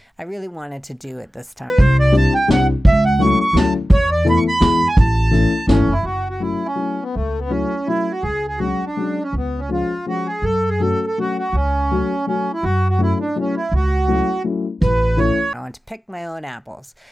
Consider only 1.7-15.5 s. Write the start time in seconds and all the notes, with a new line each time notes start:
Already playing: B4
1.78 C2 C5, kick, closed hi-hat
2.00 D5
2.12 G3 C4 D4 E4 G4, closed hi-hat
2.17 A5
2.34 G5
2.48 C2 G3 C4 D4 E4 G4 F#5, snare, closed hi-hat
2.85 C#2 E5, kick, closed hi-hat
3.05 F#5
3.19 F#3 A3 C#4 E4 F#4 C#6, closed hi-hat
3.40 C#6
3.53 D2 F#3 A3 C#4 E4 F#4, snare, closed hi-hat
3.58 A5
3.90 E2 C#5, kick, closed hi-hat
4.11 D5
4.25 E3 A3 B3 E4 A4, closed hi-hat
4.30 B5
4.37 C#6
4.48 B5
4.60 E2 E3 G#3 B3 E4 G#4, snare, closed hi-hat
4.88 G#5
4.97 A1 A5, kick, closed hi-hat
5.31 E3 A3 C#4 E4 A4, closed hi-hat
5.67 G#1 E3 A3 C#4 E4 A4, snare, closed hi-hat
5.87 F#1
5.92 E4
6.03 F#1 F#4
6.30 F#4
6.40 F#3 A3 C#4 E4
6.66 C#4
6.75 F#3 A3 C#4 E4
7.02 B3
7.14 C#2 A3
7.40 B3
7.49 F#3 A3 C#4 E4
7.87 F#3 A3 C#4 E4
8.12 F#4
8.23 C#2 G#4
8.48 G#4
8.59 F#3 G#3 C#4 F#4
8.86 D4
8.97 F#3 G#3 C#4 F#4
9.23 C#4
9.33 C#2
9.37 B3
9.59 C#4
9.69 F3 G#3 C#4 F4
10.06 F3 G#3 C#4 F4 F#4
10.27 G#4
10.42 F#2 A4
10.69 G#4
10.80 F#3 A3 C#4 F#4 A4
11.07 A4
11.18 F#3 A3 C#4 F#4
11.39 F#4
11.52 C#2 C#4
11.91 F#3 A3 C#4 F#4
12.27 F#3 A3 C#4 F#4
12.53 E4
12.63 F#2 F#4
12.90 F#4
12.98 F#3 A3 C#4 E4
13.21 D4
13.36 F#3 A3 C#4 E4
13.40 C#4
13.56 E4
13.72 C#2 F#4
14.08 F#3 A3 C#4 E4
14.44 F#3 A3 C#4 E4
14.81 A1 B4, kick, closed hi-hat
15.17 E3 A3 C#4 E4 C#5, closed hi-hat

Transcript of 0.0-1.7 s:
I really wanted to do it this time.